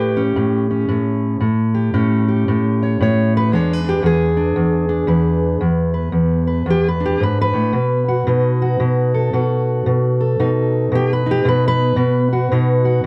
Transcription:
Already playing: A2 G4 B4
0.17 C#4
0.36 A2
0.71 C#4
0.89 A2
1.41 A2
1.75 G4
1.94 A2 C#4
2.28 G4
2.48 A2
2.83 C#5
3.01 A2 C#5
3.37 B4
3.52 E2 G#3 D4 C#5
3.73 B4
3.84 D4
3.89 G4
4.03 E2 G#4
4.37 D4
4.56 E2
4.89 D4
5.07 E2 B4
5.61 E2
5.94 B4
6.12 E2
6.47 B4
6.66 E2
6.70 G4
6.88 B4
7.00 D4
7.06 G4
7.20 G#2 B4
7.41 B4
7.53 A2
7.73 B2
8.09 F#4
8.27 B2 D#4
8.62 F#4
8.80 B2
9.14 A4
9.33 B2 F#4
9.86 B2
10.21 A4
10.40 B2 D#4
10.92 B2 G4
11.13 B4
11.26 D#4
11.31 G4
11.45 B2 B4
11.68 B4
11.96 B2
12.33 F#4
12.52 B2 D#4
12.85 F#4

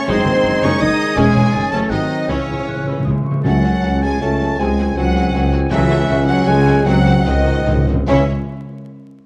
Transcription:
Already playing: C#4 A6
0.08 F#1 D#3 G#3 C4 D#4 C5 C6 G#6
0.26 F#1 D#3 G#3
0.44 F#1 F#3 C4
0.62 F#1 G#3 C#4 D#4 C#5 C#6
0.80 F#1 D#3 G#3 D#4 D#5 D#6
1.16 E1 E3 G#3 C#4 G#4 G#5
1.35 E1 C#3 E3
1.52 F#1 D#3 F#3 A3 C#4 A6
1.71 F#1 E3 A3 C#4 A4 A5
1.90 G#1 C3 D#3 F#3 C4 D#4 D#5 F#6
2.28 C#2 C#3 E3 C#4 C#5 E6
2.36 C#3
2.45 C#2 C#3
2.49 C#3 E3
2.60 C#3
2.67 C#2 C#3 G#3 F#6
2.76 C#3
2.84 C#2 C#3 E3 C#4 E6
2.92 C#3
3.00 C#3
3.05 C#2 C#3 E3 D#6
3.15 C#3
3.23 C#3 C#6
3.31 C#3
3.44 C#2 C#3 F#3 A3 C#4 F#4 A4 F#5 A5
3.64 F#3 C#4 F#4 A4
3.82 C#2 F#3 C#4 F#4 A4
4.02 F#3 G#3 C#4 F#4 A4 G#5
4.21 C#2 F#3 A3 C#4 F#4 A4 A5
4.41 F#3 C#4 F#4 A4
4.58 C#2 C3 F#3 G#3 C4 F#4 G#4 G#5
4.78 F#3 C4 F#4 G#4
4.96 C#2 F#3 C4 F#4 G#4 F#5 G#5
5.16 F#3 C4 F#4 G#4
5.33 C#2 F#3 C4 F#4 G#4
5.52 F#3 C4 F#4 G#4
5.70 C#2 C#3 E3 F#3 C#4 F#4 A4 E5 F#5
5.90 F#3 C#4 F#4 A4
6.09 C#2 F#3 C#4 F#4 A4
6.28 F#3 C#4 F#4 A4 F#5
6.47 C#2 F#3 G#3 C#4 F#4 A4 G#5
6.66 F#3 C#4 F#4 A4
6.85 C#2 C3 C#3 F#3 G#3 C4 D#4 F#4 F#5
7.01 C#3
7.06 C#3 G#3 C4 D#4 F#4
7.17 C#3
7.24 C#2 C#3 D#3 G#3 C4 D#4 F#4 D#5 F#5
7.34 C#3
7.42 C#3 G#3 C4 D#4 F#4
7.51 C#3
7.60 C#3
7.66 C#2 C#3 G#3 C4 D#4 F#4
7.76 C#3
7.85 C#3 G#3 C4 D#4 F#4
7.94 C#3
8.07 C#2 C#3 E3 G#3 C#4 E4 C#5 E5

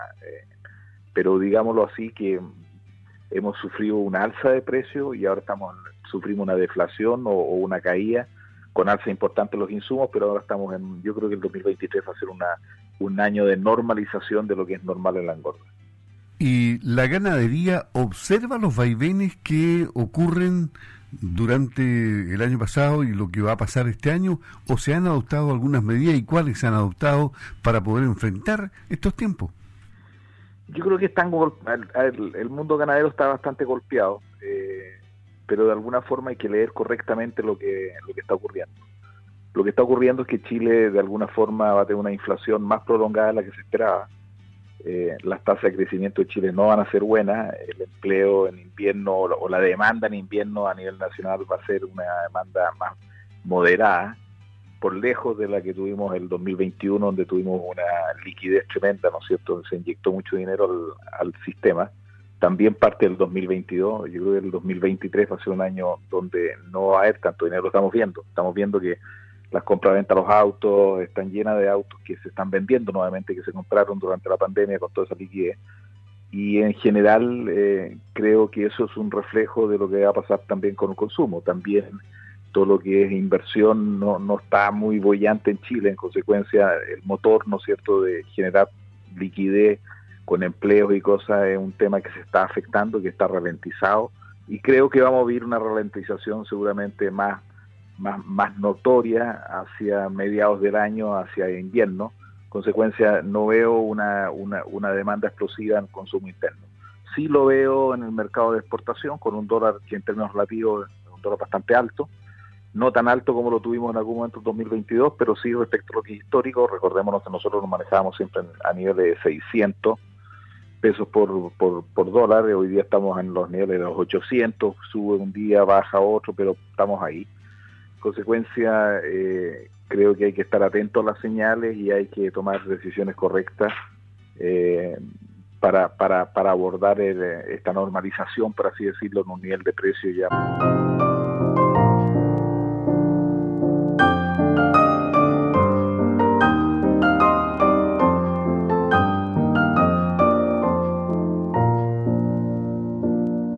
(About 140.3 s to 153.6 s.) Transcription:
Already playing: A1 C3 F3 D#4 F5 G5 A5 C6 F6 G6 A6
140.60 C3 F3 D#4 D#5 D#6
140.99 D5 D6
141.39 C3 F3 D#4
141.56 C5 C6
141.75 A#1 A#4 F5 A#5
142.14 D3 F3 D4
142.87 D3 F3 D4
143.62 D3 F3 D4
143.99 F2 G5 D6 G6
144.38 D3 A3 D4
144.57 F5 F6
144.74 D#5 D#6
145.14 D3 A3 D4 D5 D6
145.54 G2 C5 C6
145.98 G3 A#3 D4
146.19 A#4 A#5
146.41 D#2 G5 D#6 G6
146.83 G3 C4 D#4
147.02 F5 F6
147.20 D#5 C6 D#6
147.60 G3 C4 D#4 D5 D6
147.99 F2 C5 A5 C6
148.45 F3 A3 C4
148.70 A4 A5
148.91 G2 G5 D#6 G6
149.36 D#3 A#3 D#4
149.55 F5 F6
149.76 F2 D#5 D#6
150.19 F3 A#3 D4 D5 D6
150.62 F2 C5 A5 C6
151.08 F3 A3 D#4
151.54 A#2 A#4 F5 A#5
152.06 F3 A#3 D4
153.02 F3 A#3 D4

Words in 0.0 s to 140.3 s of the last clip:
Eh, pero digámoslo así que hemos sufrido una alza de precio y ahora estamos sufrimos una deflación o, una caída con alza importante los insumos, pero ahora estamos en, yo creo que el 2023 va a ser una, un año de normalización de lo que es normal en la engorda. ¿Y la ganadería observa los vaivenes que ocurren durante el año pasado y lo que va a pasar este año? ¿O se han adoptado algunas medidas y cuáles se han adoptado para poder enfrentar estos tiempos? Yo creo que están el, mundo ganadero está bastante golpeado, eh, pero de alguna forma hay que leer correctamente lo que, lo que está ocurriendo. Lo que está ocurriendo es que Chile de alguna forma va a tener una inflación más prolongada de la que se esperaba eh, las tasas de crecimiento de Chile no van a ser buenas, el empleo en invierno o la demanda en invierno a nivel nacional va a ser una demanda más moderada, por lejos de la que tuvimos el 2021, donde tuvimos una liquidez tremenda, ¿no es cierto? Se inyectó mucho dinero al, al sistema. También parte del 2022, yo creo que el 2023 va a ser un año donde no va a haber tanto dinero, lo estamos viendo. Estamos viendo que las compras-venta de los autos están llenas de autos que se están vendiendo nuevamente, que se compraron durante la pandemia con toda esa liquidez. Y en general eh, creo que eso es un reflejo de lo que va a pasar también con el consumo. También todo lo que es inversión no, no está muy bollante en Chile, en consecuencia el motor, ¿no es cierto?, de generar liquidez con empleos y cosas es un tema que se está afectando, que está ralentizado y creo que vamos a vivir una ralentización seguramente más más, notoria hacia mediados del año, hacia invierno. Consecuencia, no veo una, una, una demanda explosiva en consumo interno. Sí lo veo en el mercado de exportación, con un dólar que en términos relativos es un dólar bastante alto, no tan alto como lo tuvimos en algún momento en 2022, pero sí respecto a lo que es histórico, recordémonos que nosotros nos manejábamos siempre a niveles de 600 pesos por, por, por dólar, hoy día estamos en los niveles de los 800, sube un día, baja otro, pero estamos ahí consecuencia, eh, creo que hay que estar atentos a las señales y hay que tomar decisiones correctas eh, para, para, para abordar esta normalización, por así decirlo, en un nivel de precio ya